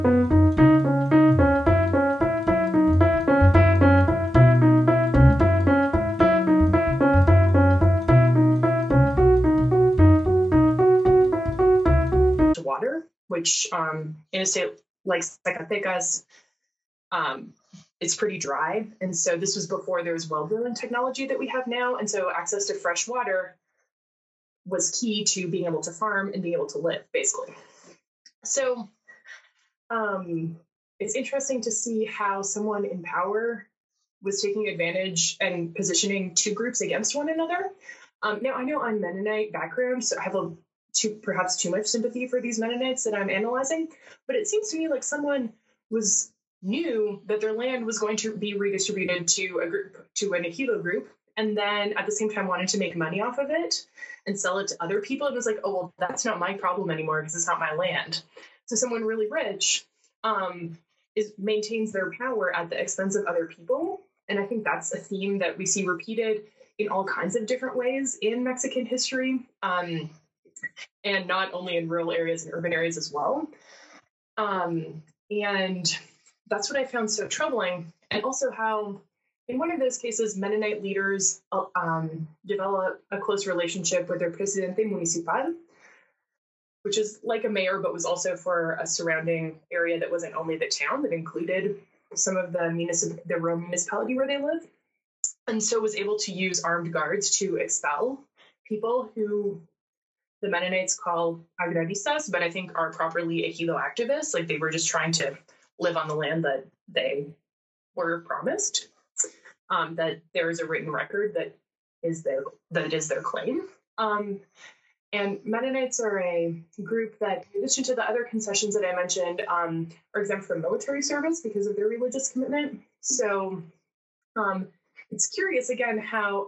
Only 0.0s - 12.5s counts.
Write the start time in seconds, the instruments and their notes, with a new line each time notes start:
Already playing: upright bass F#2
0.04 grand piano B3
0.30 upright bass F#2, grand piano D#4
0.57 upright bass C#3, grand piano D#4
0.84 grand piano C#4
1.11 grand piano D#4
1.39 upright bass D#2, grand piano C#4
1.66 upright bass F#2, grand piano E4
1.93 grand piano C#4
2.20 upright bass A2, grand piano E4
2.47 upright bass F#3, grand piano E4
2.74 grand piano D#4
2.87 upright bass F#2
3.01 grand piano E4
3.13 upright bass D#3
3.28 grand piano C#4
3.41 upright bass F#2
3.54 upright bass F#2, grand piano E4
3.81 grand piano C#4
4.08 upright bass F#2, grand piano E4
4.34 upright bass B2, grand piano E4
4.62 grand piano D#4
4.88 grand piano E4
5.14 upright bass C#2, grand piano C#4
5.39 upright bass F#2, grand piano E4
5.67 grand piano C#4
5.93 upright bass G#2, grand piano E4
6.19 upright bass F#3, grand piano E4
6.47 grand piano D#4
6.60 upright bass F#2
6.73 grand piano E4
6.87 upright bass C#3
7.00 grand piano C#4
7.13 upright bass F#2
7.27 upright bass F#2, grand piano E4
7.54 grand piano C#4
7.81 upright bass F#2, grand piano E4
8.08 upright bass B2, grand piano E4
8.35 grand piano D#4
8.63 grand piano E4
8.90 upright bass C#2, grand piano C#4
9.17 upright bass B1, grand piano F#4
9.44 grand piano D#4
9.58 upright bass B1
9.71 grand piano F#4
9.98 upright bass F#2, grand piano D#4
10.25 upright bass F#2, grand piano F#4
10.52 upright bass B1, grand piano D#4
10.79 grand piano F#4
11.05 upright bass A1, grand piano F#4
11.32 grand piano E4
11.46 upright bass A1
11.59 grand piano F#4
11.85 upright bass C#2, grand piano E4
12.12 upright bass C#2, grand piano F#4
12.38 upright bass A1, grand piano D#4